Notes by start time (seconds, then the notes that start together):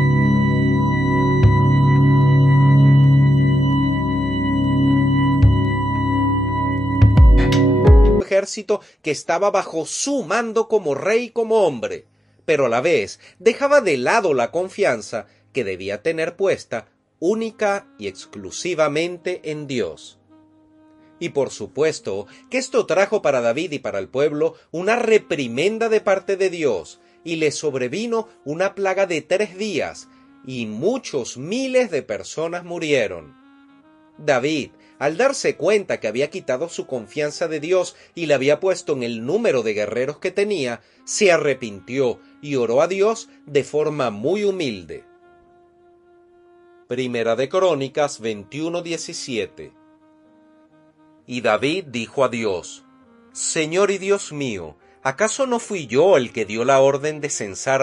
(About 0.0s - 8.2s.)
Already playing: C#3 G#3 C#4 F#4 B4 D#5 B5
1.43 low conga
5.42 low conga
7.02 low conga
7.17 G#3, kick
7.52 closed hi-hat
7.85 G#4, kick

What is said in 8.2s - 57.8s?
ejército que estaba bajo su mando como rey y como hombre, pero a la vez dejaba de lado la confianza que debía tener puesta única y exclusivamente en Dios. Y por supuesto que esto trajo para David y para el pueblo una reprimenda de parte de Dios, y le sobrevino una plaga de tres días, y muchos miles de personas murieron. David, al darse cuenta que había quitado su confianza de Dios y le había puesto en el número de guerreros que tenía, se arrepintió y oró a Dios de forma muy humilde. Primera de Crónicas 21:17 Y David dijo a Dios, Señor y Dios mío, ¿acaso no fui yo el que dio la orden de censar